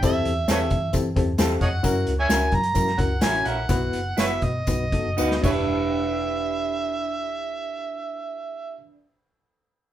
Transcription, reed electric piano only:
X:1
M:4/4
L:1/8
Q:1/4=120
K:Em
V:1 name="Reed electric piano"
[CEGA] z [CEGA] z [CEGA] [CEGA] [CEGA] z | [^CEF^A] z [CEFA] z [CEFA] [CEFA] [CEF^c] z | [B,EFB] z [B,EFB] z [B,^DFB] [B,DFA] [B,DFB] [=DEGB]- | [DEGB]8- |
[DEGB]8 |]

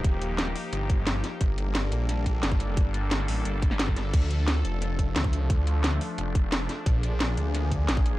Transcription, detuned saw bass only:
X:1
M:4/4
L:1/8
Q:1/4=176
K:Dphr
V:1 name="Detuned saw bass" clef=bass
E,,,3 z G,,,3 z | G,,,3 B,,,3 G,,,2 | G,,,3 A,,, G,,,3 G,,, | D,,3 F,,,3 D,,2 |
D,,3 z F,,,3 z | B,,,3 D,,3 B,,,2 |]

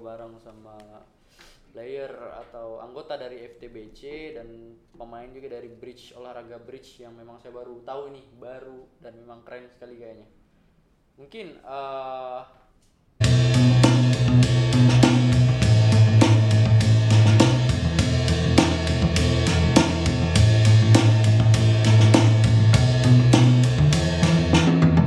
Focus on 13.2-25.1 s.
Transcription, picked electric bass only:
X:1
M:4/4
L:1/16
Q:1/4=101
K:A
V:1 name="Picked electric bass" clef=bass
B,,,2 B,, B,,, B,,2 B,,, B,, B,,,2 B,, B,,, B,,2 B,,, B,,, | A,,,2 A,, A,,, A,,2 A,,, A,, A,,,2 A,, A,,, B,,,2 E,,, E,, | E,,,2 E,, E,,, E,,2 E,,, E,, E,,,2 E,, E,,, E,,2 E,,, E,, | A,,,2 A,, A,,, A,,2 A,,, A,, A,,,2 A,, A,,, A,,2 A,,, A,,, |
B,,,2 B,, B,,, B,,2 B,,, D,, E,,2 E, E,, E,2 E,, E, |]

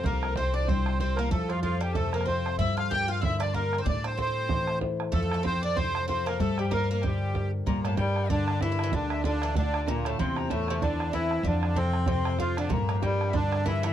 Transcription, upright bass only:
X:1
M:4/4
L:1/8
Q:"Swing" 1/4=190
K:Gdor
V:1 name="Upright bass" clef=bass
C,,8 | F,,8 | G,,8 | A,,8 |
F,,8 | G,,8 | G,,8 | D,,8 |
E,,8 | F,,8 | G,,8 |]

